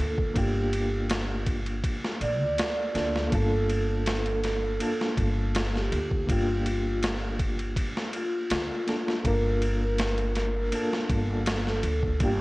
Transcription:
Already playing: A#3 D4 F4 A4
0.00 D2
0.18 kick
0.34 G1 A#3 D4 F4 G4, kick, ride
0.38 G4
0.73 ride
1.10 snare, ride
1.47 kick, ride
1.67 ride
1.84 kick, ride
2.05 snare
2.21 A#1 D5, ride
2.40 D2
2.58 snare, ride
2.95 D2 A#3 D4 F4 A4, snare, ride
3.16 snare
3.30 G1 A#3 D4 F4 A4, kick, ride
3.35 A4
3.69 ride
3.90 A4
4.06 snare, ride
4.26 ride
4.43 A4, snare, ride
4.80 A#3 D4 F4 A4, ride
5.01 snare
5.17 G1, kick, ride
5.55 snare, ride
5.75 G4, snare
5.92 D2, ride
6.11 kick
6.27 G1 A#3 D4 F4, kick, ride
6.32 G4
6.66 ride
7.03 snare, ride
7.39 kick, ride
7.59 ride
7.76 kick, ride
7.97 snare
8.13 F4, ride
8.50 D2, snare, ride
8.87 A#3 D4 F4 A4, snare, ride
9.08 snare
9.23 G1 A#3 D4 F4 A#4, kick, ride
9.27 A#4
9.62 ride
9.82 A#4
9.98 snare, ride
10.18 ride
10.35 A#4, snare, ride
10.72 A#3 D4 F4 A4, ride
10.93 snare
11.09 G1, kick, ride
11.46 snare, ride
11.67 A4, snare
11.83 D2, ride
12.03 kick
12.20 G1 A#3 D4 F4 G4, kick, ride
12.25 G4

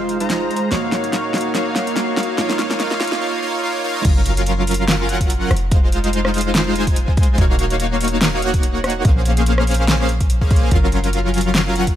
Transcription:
Already playing: F1 G#3 D#4 F4 C5 F5
0.09 closed hi-hat
0.20 G#3 D#4 F4 C5 A#5, closed hi-hat
0.30 snare, closed hi-hat
0.51 closed hi-hat
0.56 closed hi-hat
0.71 D#1 A#3 D#4 F#4 C#5 F5, snare, closed hi-hat
0.92 snare, closed hi-hat
1.04 closed hi-hat
1.13 snare, closed hi-hat
1.34 snare, closed hi-hat
1.38 closed hi-hat
1.41 closed hi-hat
1.55 A#3 D#4 F#4 C#5 F5, snare, closed hi-hat
1.76 snare, closed hi-hat
1.87 closed hi-hat
1.96 snare, closed hi-hat
2.17 snare, closed hi-hat
2.23 closed hi-hat
2.38 A#1 A#3 D#4 F4 C#5 F5, snare, closed hi-hat
2.50 snare
2.59 snare, closed hi-hat
2.71 snare, closed hi-hat
2.80 A#3 D#4 F4 C#5 F5, snare, closed hi-hat
2.91 snare
3.01 snare, closed hi-hat
3.04 closed hi-hat
3.07 closed hi-hat
3.12 snare
3.21 A#3 D#4 F4 C#5 F5
3.42 A#3 D#4 F4 C#5 F5
3.63 A#3 D#4 F4 C#5 F5
3.84 A#3 D#4 F4 C#5 F5
4.05 F#1 F#3 C#4, kick, closed hi-hat, crash
4.26 closed hi-hat
4.37 closed hi-hat
4.46 closed hi-hat
4.67 closed hi-hat, open hi-hat
4.74 closed hi-hat
4.88 snare, closed hi-hat
5.09 F#3 C#4 F4 A#4 F#5, closed hi-hat
5.21 kick, closed hi-hat
5.30 closed hi-hat
5.51 F1, cross-stick, closed hi-hat
5.57 closed hi-hat
5.72 G#3 D#4 F4 C5 F5, kick, closed hi-hat
5.92 closed hi-hat
6.04 closed hi-hat
6.13 closed hi-hat
6.25 cross-stick
6.34 closed hi-hat, open hi-hat
6.41 closed hi-hat
6.55 snare, closed hi-hat
6.76 G#3 D#4 F4 C5 G#5, closed hi-hat
6.87 kick, closed hi-hat
6.96 closed hi-hat
7.08 kick
7.17 kick, closed hi-hat
7.23 closed hi-hat
7.38 D#1 A#3 D#4 F#4 C#5 F5, kick, closed hi-hat
7.59 closed hi-hat
7.70 closed hi-hat
7.80 closed hi-hat
8.01 closed hi-hat, open hi-hat
8.08 closed hi-hat
8.22 snare, closed hi-hat
8.42 A#3 D#4 F#4 C#5 F#5, closed hi-hat
8.54 kick, closed hi-hat
8.63 closed hi-hat
8.84 cross-stick, closed hi-hat
8.90 closed hi-hat
9.05 A#1 A#3 C#4 G#4 C5 F5, kick, closed hi-hat
9.25 closed hi-hat
9.37 closed hi-hat
9.46 closed hi-hat
9.58 cross-stick
9.67 open hi-hat
9.71 closed hi-hat
9.74 closed hi-hat
9.88 snare, closed hi-hat
10.09 closed hi-hat
10.21 kick, closed hi-hat
10.30 closed hi-hat
10.41 A#3 C#4 G#4 C5 F5, kick
10.51 kick, closed hi-hat
10.56 closed hi-hat
10.71 F#1 F#3 C#4 F4 A#4 F5, kick, closed hi-hat
10.92 closed hi-hat
11.04 closed hi-hat
11.13 closed hi-hat
11.34 closed hi-hat, open hi-hat
11.41 closed hi-hat
11.55 snare, closed hi-hat
11.76 F#3 C#4 F4 A#4 F#5, closed hi-hat
11.87 kick, closed hi-hat

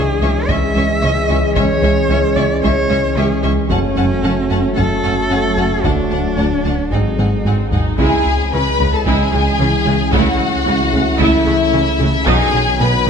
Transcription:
Already playing: C#2 E3 G#3 D4 G#4 C#5
0.21 C#2 C#4 E5 C#6
0.48 C#2 C#4 E5 C#6, taiko
0.75 C#2 C#4 E5 C#6
1.02 C#2 C#3 C#4 E5 C#6
1.29 C#2 C#4 E5 C#6
1.56 C#2 C#4 C#5 E5 C#6, taiko
1.82 C#2 C#4 E5 C#6
2.09 C#2 C#4 E5 C#6
2.36 C#2 C#4 D5 E5 C#6
2.62 C#2 C#4 C#5 E5 C#6, taiko
2.89 C#2 C#4 E5 C#6
3.16 C#2 C#3 C#4 G#4 E5 C#6
3.43 C#2 C#4 E5 C#6
3.69 F#1 F#2 F#3 A3 C#4 F#4 F#5 A5, taiko
3.96 F#1 F#2 C#4 F#5 A5
4.23 F#1 F#2 C#4 F#5 A5
4.50 F#1 F#2 C#4 F#5 A5
4.77 F#1 F#2 C#4 A4 F#5 A5, taiko
5.03 F#1 F#2 C#4 F#5 A5
5.30 F#1 F#2 F#3 C#4 F#5 A5
5.57 F#1 F#2 C#4 F#5 A5
5.84 D1 D2 D4 A4 F#5 A5, taiko
6.10 D2 D4 F#5 A5
6.37 D2 D4 F#5 A5
6.64 D2 D4 F#5 A5
6.90 G#1 G#2 G#3 C4 D#4 G#4 F#5 G#5, taiko
7.18 G#1 G#2 C4 F#5 G#5, taiko high
7.45 G#1 G#2 G#3 C4 F#5 G#5, taiko low-mid
7.71 G#1 G#2 D#4 F#5 G#5, taiko low
7.98 C#2 C#3 E3 G#3 C#4 E4 G#4 G#5, taiko
8.26 C#2
8.52 C#2 C#3 E3 C#4 B4 B5
8.79 C#2 C#3 G#3, taiko low
8.93 A4 A5
9.06 C#2 C#3 G#3 E4 G#4 G#5, taiko
9.33 C#2 C#3 G#3
9.59 C#2 C#3 E3 C#4
9.86 C#2 C#3 G#3
10.12 C#2 C#3 A3 E4 F#4 A4 F#5, taiko
10.39 C#2
10.66 C#2 C#3 E3 C#4
10.93 C#2 C#3 A3, taiko low
11.20 C#2 C#3 A3 E4 E5, taiko
11.46 C#2 C#3 A3
11.73 C#2 C#3 E3 C#4
11.99 C#2 C#3 A3
12.26 B1 B2 D#3 F#3 B3 D#4 F#4 G#4 B4 G#5, taiko
12.54 B2
12.80 B1 B2 D#3 B3 B4 B5
13.06 D#3 G#3

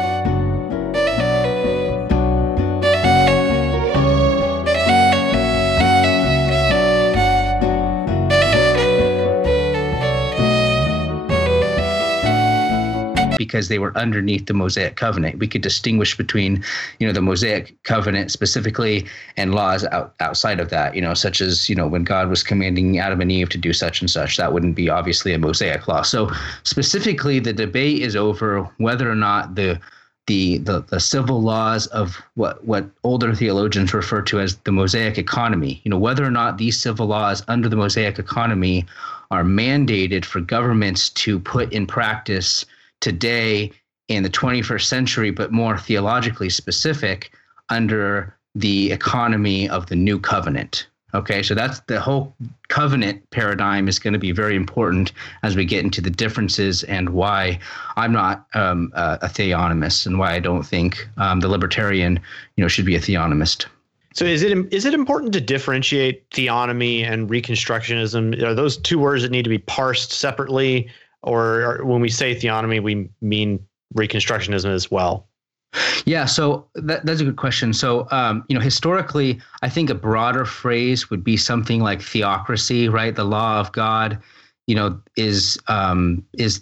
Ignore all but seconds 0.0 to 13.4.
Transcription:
Already playing: F#2 F#5
0.03 B3 D4 F#4
0.25 F#1 F#3 B3 D4 F#4
0.70 F#1 F#3 C#4 E4 A#4
0.94 C#4 E4 A#4 D5
1.08 E5
1.16 B1 B2 F#3 B3 D4 F#4 C#5 D5
1.44 B4
1.64 F#1 B3 D4 F#4 C#5
1.88 A#1
2.09 B1 B2 F#3 B3 D4 F#4
2.57 F#2 F#3 B3 D4 F#4
2.81 B3 D4 F#4 D5
2.93 E5
3.03 F#1 F#2 C#3 F#3 A#3 C#4 F#4 F#5
3.27 C#5
3.49 C#2 F#3 A#3 C#4 F#4
3.72 F#3 A#3 C#4 F#4 A#4
3.88 D5
3.94 C#2 C#3 E3 G3 C#4 G4 C#5
4.39 E2 E3 G3 C#4 G4
4.64 G3 C#4 G4 D5
4.76 E5
4.86 F#2 C#3 F#3 A#3 C#4 F#4 F#5
5.12 C#5
5.31 A#1 F#3 A#3 C#4 F#4 E5
5.54 F#1
5.77 F#2 C#3 F#3 A#3 C#4 F#4 F#5
6.04 E5
6.23 C#2 F#3 A#3 C#4 F#4
6.47 F#3 A#3 C#4 F#4 E5
6.69 B1 B2 F#3 B3 D4 F#4 D5
7.14 G1 F#3 B3 D4 F#4 F#5
7.61 F#1 F#3 B3 D4 F#4
8.07 F#1 E3 A#3 E4 F#4
8.30 D5
8.42 E5
8.52 B1 B2 F#3 B3 D4 F#4 C#5 D5
8.77 B4
8.99 F#2 B3 D4 F#4 C#5
9.24 B3 D4 F#4 C#5
9.44 D2 D3 D4 F#4 A4 B4
9.74 A4
9.92 C2 D3 D4 F#4 A4
10.01 C#5 D5
10.34 B1 D#5
10.38 B2 F#3 A3 D#4 F#4
10.83 D#2 F#3 A3 D#4 F#4
11.08 A3 D#4 F#4
11.29 E2 B2 E3 G3 B3 G4 C#5
11.46 B4
11.62 D5
11.76 E2 E3 G3 B3 G4 E5
11.99 E3 G3 B3 G4
12.22 A1 A2 D3 A3 D4 F#4
12.27 F#5
12.69 A1 E3 A3 C#4 E4
12.93 A3 C#4 E4
13.15 F#1 F#2 C#3 F#3 A3 C#4 F#4 F#5
13.32 E5

